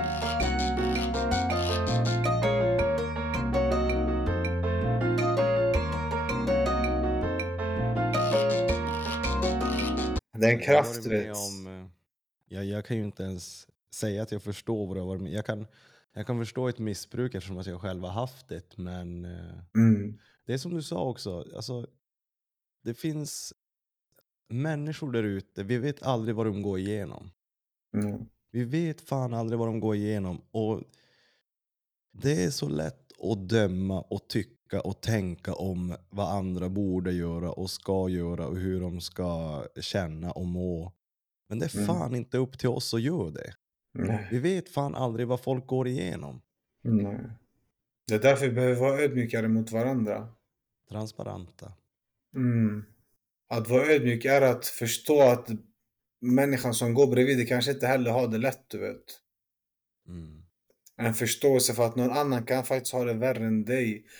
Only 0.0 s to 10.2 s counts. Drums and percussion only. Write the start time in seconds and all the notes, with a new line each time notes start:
0.04 long guiro
0.40 short guiro, claves
0.59 short guiro
0.77 long guiro
0.96 claves
1.14 short guiro
1.32 short guiro
1.50 long guiro, claves
1.87 short guiro
2.05 short guiro
2.24 claves
2.79 claves
3.34 claves
3.89 claves
4.45 claves
5.19 claves
5.74 claves
6.29 claves
6.84 claves
7.39 claves
8.13 long guiro, claves
8.50 short guiro
8.68 short guiro, claves
8.87 long guiro
9.23 short guiro, claves
9.42 short guiro
9.60 long guiro
9.79 claves
9.97 short guiro
10.16 short guiro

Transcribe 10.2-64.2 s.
det är en Jag kraft, med vet. Om, eh, jag, jag kan ju inte ens säga att jag förstår vad varit med jag kan, jag kan förstå ett missbruk eftersom att jag själv har haft det, men eh, Mm. det är som du sa också, alltså, det finns människor där ute, vi vet aldrig vad de går igenom. Mm. Vi vet fan aldrig vad de går igenom. Och det är så lätt att döma och tycka och tänka om vad andra borde göra och ska göra och hur de ska känna och må. Men det är Mm. fan inte upp till oss att göra det. Nej. Vi vet fan aldrig vad folk går igenom. Nej. Det är därför vi behöver vara ödmjukare mot varandra. Transparenta. Mm. Att vara ödmjuk är att förstå att människan som går bredvid dig kanske inte heller har det lätt, du vet. Mm. En förståelse för att någon annan kan faktiskt ha det värre än dig.